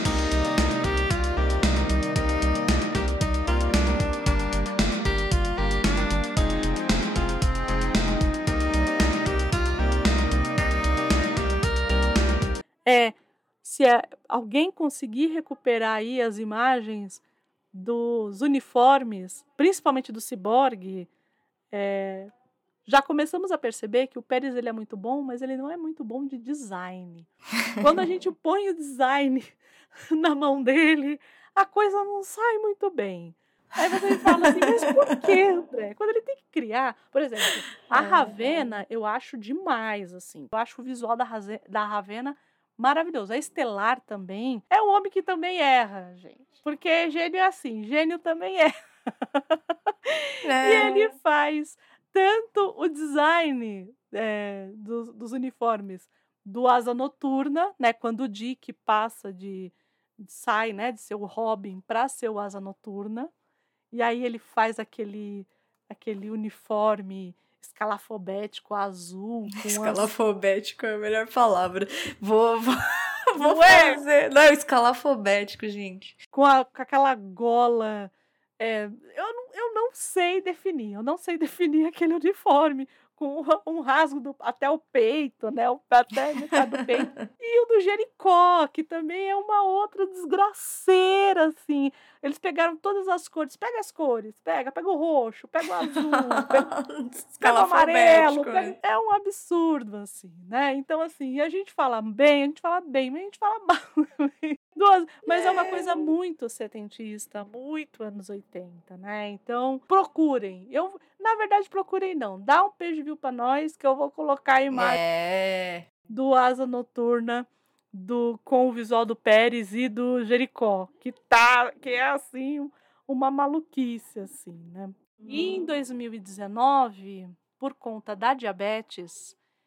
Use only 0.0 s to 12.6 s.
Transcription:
<<
  \new Staff \with { instrumentName = "Tenor saxophone" } { \time 4/4 \key c \minor \tempo 4 = 114 ees'4. g'8 f'8 g'8 ees'4 | ees'4. g'8 ees'8 f'8 d'4 | d'4 r8 g'8 f'8 g'8 d'4 | ees'4 r8 f'8 c'4 ees'4 |
ees'4. g'8 f'8 g'8 ees'4 | ees'4. g'8 bes'8 bes'8 g'8. r16 | }
  \new Staff \with { instrumentName = "Electric grand piano" } { \time 4/4 \key c \minor <bes c' ees' g' bes'>8. <bes c' ees' g' d''>16 r8 <bes c' ees' g' bes'>16 r8. <bes c' ees' g' bes'>8 r16 <bes c' ees' g' bes'>8. | <bes c' ees' g' bes'>8. <bes c' ees' g' d''>16 r8 <bes c' ees' g' bes'>16 r8. <bes c' ees' g' bes'>8 r16 <ees bes c' g' bes'>8. | <g bes d' g' bes'>8. <g bes d' g' d''>16 r8 <g bes d' g' bes'>16 r8. <g bes d' g' bes'>8 r16 <g bes d' g' bes'>8. | <aes c' ees' f' aes'>8. <aes c' ees' f' c''>16 r8 <aes c' ees' f' aes'>16 r8. <aes c' ees' f' aes'>8 r16 <aes c' ees' f' aes'>8. |
<bes c' ees' g' bes'>8. <bes c' ees' g' d''>16 r8 <bes c' ees' g' bes'>16 r8. <bes c' ees' g' bes'>8 r16 <bes c' ees' g' bes'>8. | <bes c' ees' g' bes'>8. <bes c' ees' g' d''>16 r8 <bes c' ees' g' bes'>16 r8. <bes c' ees' g' bes'>8 r16 <bes c' ees' g' bes'>8. | }
  \new Staff \with { instrumentName = "Analog synth pad" } { \time 4/4 \key c \minor << { <g bes d''>1~ | <g bes d''>1~ | <g bes d''>1 | <c' ees' g''>1 |
<g bes d''>1~ | <g bes d''>1 | } \\ { <c ees>1~ | <c ees>1 | r1 | <f aes'>1 |
c1~ | c1 | } >> }
  \new Staff \with { instrumentName = "Analog synth bass" } { \clef bass \time 4/4 \key c \minor c,8 c,8 c,8 c,8 c,8 c,8 c,8 c,8 | c,8 c,8 c,8 c,8 c,8 c,8 c,8 c,8 | g,,8 g,,8 g,,8 g,,8 g,,8 g,,8 g,,8 g,,8 | f,,8 f,,8 f,,8 f,,8 f,,8 f,,8 f,,8 f,,8 |
c,8 c,8 c,8 c,8 c,8 c,8 c,8 c,8 | c,8 c,8 c,8 c,8 c,8 c,8 c,8 c,8 | }
  \new DrumStaff \with { instrumentName = "Drums" } \drummode { \time 4/4 <cymc hh bd>16 hh16 hh16 hh16 <hh sn>16 hh16 <hh bd>16 hh16 <hh bd>16 hh8 hh16 <hh sn>16 hh16 hh16 hh16 | <hh bd>16 hh16 hh16 hh16 <hh sn>16 hh16 <hh bd sn>16 hh16 <hh bd>16 hh16 hh16 hh16 <hh sn>16 hh16 <hh bd>16 hh16 | <hh bd>16 hh16 hh16 hh16 <hh sn>16 hh16 <hh bd>16 hh16 <hh bd>16 hh8 hh16 <hh sn>16 hh16 hh16 hh16 | <hh bd>16 hh16 hh16 hh16 <hh sn>16 hh16 <hh bd sn>16 hh16 <hh bd>16 hh16 hh16 hh16 <hh sn>16 hh16 <hh bd>16 hh16 |
<hh bd>16 hh16 hh16 hh16 <hh sn>16 hh16 <hh bd>16 hh16 <hh bd>16 hh8 hh16 <hh sn>16 hh16 hh16 hh16 | <hh bd>16 hh16 hh16 hh16 <hh sn>16 hh16 <hh bd sn>16 hh16 <hh bd>16 hh16 hh16 hh16 <hh sn>16 hh16 <hh bd>16 hh16 | }
>>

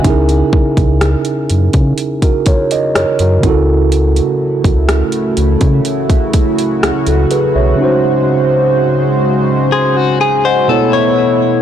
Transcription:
<<
  \new Staff \with { instrumentName = "Tine electric piano" } { \time 4/4 \key b \mixolydian \tempo 4 = 62 << { <e'' gis''>16 r2 <fis' ais'>16 <ais' cis''>16 dis''16 <ais' cis''>16 <fis' ais'>8 r16 | r2. r16 <fis' a'>16 <gis' b'>16 <cis'' e''>16~ | <cis'' e''>16 r4. r16 <gis'' bis''>8 gis''16 <dis'' fis''>8 r8. | } \\ { <cis cis' dis' e' gis' ais'>2.~ <cis cis' dis' e' gis' ais'>8 <cis cis' e' fis' a'>8~ | <cis cis' e' fis' a'>2.~ <cis cis' e' fis' a'>8 r8 | <cis cis' dis' fis' bis'>2. <b, b e' a' cis''>4 | } >> }
  \new Staff \with { instrumentName = "Clean electric guitar" } { \time 4/4 \key b \mixolydian r1 | r1 | r2 gis'16 fis'16 gis'16 bis'16 a'16 cis''8. | }
  \new Staff \with { instrumentName = "Analog synth pad" } { \time 4/4 \key b \mixolydian << { r1 | fis'1~ | fis'2. e'4 | } \\ { r1 | <cis a e'>1 | <cis gis bis'>2. <a b>4 | } >> }
  \new Staff \with { instrumentName = "Sub bass" } { \clef bass \time 4/4 \key b \mixolydian cis,8 r16 cis,8 r16 fis,16 cis16 r4 fis,16 fis,16 cis,8~ | cis,8 r16 cis,8 r16 cis,16 cis16 r4 cis,16 cis,16 r16 b,,16 | r1 | }
  \new DrumStaff \with { instrumentName = "Drums" } \drummode { \time 4/4 <hh bd>16 hh16 bd16 <hh bd>16 <hh ss>16 hh16 hh16 <hh bd>16 hh16 <hh bd>16 <hh bd>16 hh16 <hh ss>16 hh16 <hh bd>8 | hh16 hh8 <hh bd>16 <hh ss>16 hh16 hh16 <hh bd>16 hh16 <hh bd>16 <hh bd>16 hh16 <hh ss>16 hh16 hh8 | r4 r4 r4 r4 | }
>>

